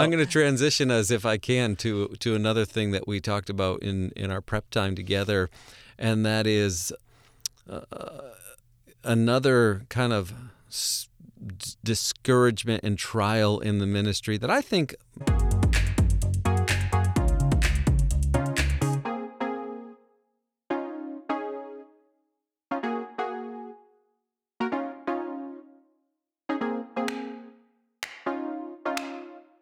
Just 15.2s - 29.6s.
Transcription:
15.27 F#1 A#3 F#4 G#4, kick, closed hi-hat
15.39 closed hi-hat
15.51 F#2, closed hi-hat
15.63 kick, closed hi-hat
15.75 F#1, clap, closed hi-hat
15.87 closed hi-hat
15.98 F#2, kick, closed hi-hat
16.10 closed hi-hat
16.22 F#1, closed hi-hat
16.34 closed hi-hat
16.45 F#2 A#3 F#4 G#4, closed hi-hat
16.57 closed hi-hat
16.69 F#1, clap, closed hi-hat
16.81 closed hi-hat
16.92 F#2 A#3 F#4 G#4, closed hi-hat
17.04 closed hi-hat
17.16 C#2 C#4 D#4 F4, kick, closed hi-hat
17.28 closed hi-hat
17.40 C#3, closed hi-hat
17.52 kick, closed hi-hat
17.63 C#2, clap, closed hi-hat
17.75 closed hi-hat
17.87 C#3, kick, closed hi-hat
17.99 closed hi-hat
18.11 C#2, closed hi-hat
18.23 closed hi-hat
18.34 C#3 C#4 D#4 F4, closed hi-hat
18.46 closed hi-hat
18.58 C#2, clap, closed hi-hat
18.70 closed hi-hat
18.81 C#3 C#4 D#4 G#4, open hi-hat
18.93 closed hi-hat
19.05 A#3 C4 G#4
19.40 A#3 C4 G#4
20.70 C#4 D#4 F4
21.29 C#4 D#4 G#4
22.71 C#4 D#4 F4
22.83 A#3 F#4 G#4
23.18 A#3 F#4 G#4
24.60 A#3 F#4 A#4
24.72 C#4 D#4 F4
25.07 C#4 D#4 F4
26.49 C#4 D#4 G#4
26.61 A#3 C4 G#4
26.96 A#3 C4 G#4
27.08 finger snap
28.03 finger snap
28.26 C#4 D#4 F4
28.85 C#4 D#4 F4
28.97 finger snap

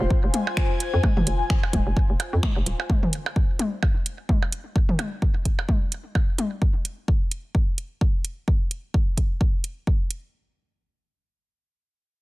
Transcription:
Already playing: F4 C5 G5
0.00 F1 G#5
0.10 kick
0.24 F1
0.34 closed hi-hat, high tom
0.47 percussion blips
0.57 finger snap, kick
0.80 closed hi-hat
0.94 F2
1.03 kick, high tom, percussion blips
1.17 F1, mid tom
1.27 F1, closed hi-hat
1.50 finger snap, kick
1.63 percussion blips
1.73 D#1, kick, closed hi-hat, high tom
1.87 F1
1.97 kick
2.10 F1
2.20 closed hi-hat, percussion blips
2.33 F2
2.43 finger snap, kick, high tom
2.56 F1
2.66 D#1, closed hi-hat
2.80 percussion blips
2.90 kick, high tom
3.03 mid tom
3.13 closed hi-hat
3.26 percussion blips
3.36 kick
3.59 closed hi-hat, high tom
3.83 kick, percussion blips
4.06 closed hi-hat
4.29 kick, high tom
4.42 percussion blips
4.52 closed hi-hat
4.76 kick
4.89 mid tom
4.99 closed hi-hat, high tom, percussion blips
5.22 kick
5.45 kick, closed hi-hat
5.59 percussion blips
5.69 kick, high tom
5.92 closed hi-hat
6.15 kick, percussion blips
6.38 closed hi-hat, high tom
6.62 kick
6.85 closed hi-hat
7.08 kick
7.31 closed hi-hat
7.55 kick
7.78 closed hi-hat
8.01 kick
8.25 closed hi-hat
8.48 kick
8.71 closed hi-hat
8.94 kick
9.17 kick, closed hi-hat
9.41 kick
9.64 closed hi-hat
9.87 kick
10.11 closed hi-hat

